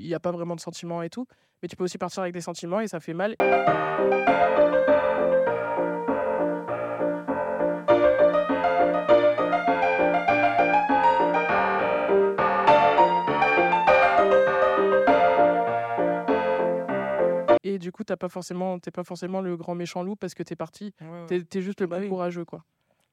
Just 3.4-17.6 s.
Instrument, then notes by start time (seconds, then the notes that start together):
honky-tonk piano
Already playing: G3 C4 G5
3.40 D#4
3.52 F5
3.67 D#2 D#3 D#5
3.97 G3 C4 D#4
4.12 G5
4.27 F1 F2 F5
4.42 D#5
4.56 F3 A#3 D4 D5
4.73 C5
4.87 F1 F2 D5
5.17 F3 A3 C4
5.32 C5
5.46 A#1 A#2 A#4
5.77 F3 A#3 D4
6.08 F1 F2
6.38 F3 A#3 D4
6.68 A#1 A#2
6.99 F3 A#3 D4
7.28 F1 F2
7.59 F3 A#3 D4
7.88 A#2 D4 F4 A#4 D5
8.04 C5
8.18 F3 A#3 D4 D5
8.33 D#5
8.49 F2
8.64 F5
8.79 F3 A#3 D4
8.94 D#5
9.08 A#2 D4 F4 A#4 D5
9.23 D5
9.38 F3 A#3 D4 D#5
9.52 F5
9.67 F2
9.82 G5
9.99 F3 A#3 D4
10.14 F5
10.28 A#2 D4 G5
10.43 F5
10.58 F3 A#3 D4 G5
10.73 G#5
10.89 F2
11.03 A#5
11.19 F3 A#3 D4
11.34 A#4 D#5 G5
11.49 D#1 D#2
11.79 A#1
12.08 G3 A#3 D#4
12.38 D#1 D#2
12.67 D2 D5 F5 A5
12.97 F3 A#3 F4 A#5
13.27 D2
13.42 G5
13.57 F3 A#3 F4
13.72 A5
13.87 D#2 C5 D#5 G5
14.02 F5
14.18 G3 D#4 D#5
14.31 C5
14.47 D#2
14.62 D#5
14.77 G3 D#4
14.92 C5
15.07 F2 A#4 D5 F5
15.37 F3 A#3 D4
15.67 A#2
15.97 F3 A#3 D4
16.28 F2 A3
16.59 F3 A3 C4
16.88 C2
17.18 F3 A3 C4
17.48 A#2 D4 F4 A#4 D5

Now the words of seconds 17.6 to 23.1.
Et du coup, tu n'es pas, forcément- t'es pas forcément le grand méchant loup parce que tu es parti. Ouais, ouais. Tu es, juste le Bah plus courageux, quoi.